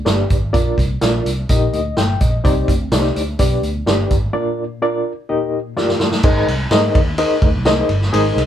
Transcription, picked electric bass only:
0.06 0.24 G1 medium
0.31 0.54 G#1 medium
0.54 0.72 A#1 medium
0.78 0.95 C2 medium
1.02 1.19 A#1 loud
1.26 1.43 C2 medium
1.49 1.67 A#1 medium
1.73 1.91 D2 medium
1.97 2.15 G1 medium
2.21 2.39 A#1 medium
2.45 2.62 C2 loud
2.68 2.86 D2 medium
2.92 3.09 C2 medium
3.16 3.33 D2 medium
3.40 3.57 B1 loud
3.62 3.80 D2 medium
3.87 4.04 G1 medium
4.11 4.28 G#1 medium
6.24 6.41 G#1 loud
6.48 6.65 C2 medium
6.71 6.88 G#2 loud
6.95 7.21 D#2 medium
7.42 7.56 D2 loud
7.54 7.80 C2 medium
7.90 8.07 G1 medium
8.13 8.30 G#1 loud
8.36 8.46 C2 medium

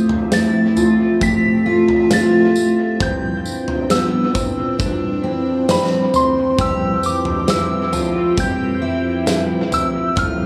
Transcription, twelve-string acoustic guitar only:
0.00 0.31 F4 medium
0.31 0.76 E4 medium
0.76 1.21 F4 medium
1.21 1.65 G4 medium
1.66 2.09 F4 medium
2.10 3.00 F4 medium
3.00 3.89 C4 medium
3.90 4.34 B3 medium
4.34 4.78 C4 medium
4.79 5.23 D4 medium
5.24 5.67 C4 medium
5.68 6.58 C4 medium
6.58 7.47 G4 medium
7.48 7.92 E4 medium
7.92 8.36 F4 medium
8.37 8.81 G4 medium
8.82 9.25 E4 medium
9.26 10.15 E4 medium
10.16 10.46 F4 loud

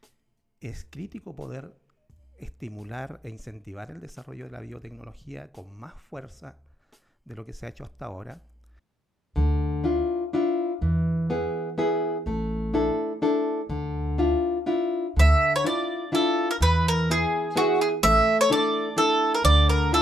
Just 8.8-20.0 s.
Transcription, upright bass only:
9.36 10.00 D2 medium
10.81 11.44 E2 medium
12.26 12.88 A1 medium
13.69 14.33 D2 medium
15.17 15.32 D2 medium
16.61 17.22 E2 medium
18.03 18.19 A1 loud
19.44 20.01 D2 medium

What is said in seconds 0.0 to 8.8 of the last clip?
es crítico poder estimular e incentivar el desarrollo de la biotecnología con más fuerza de lo que se ha hecho hasta ahora,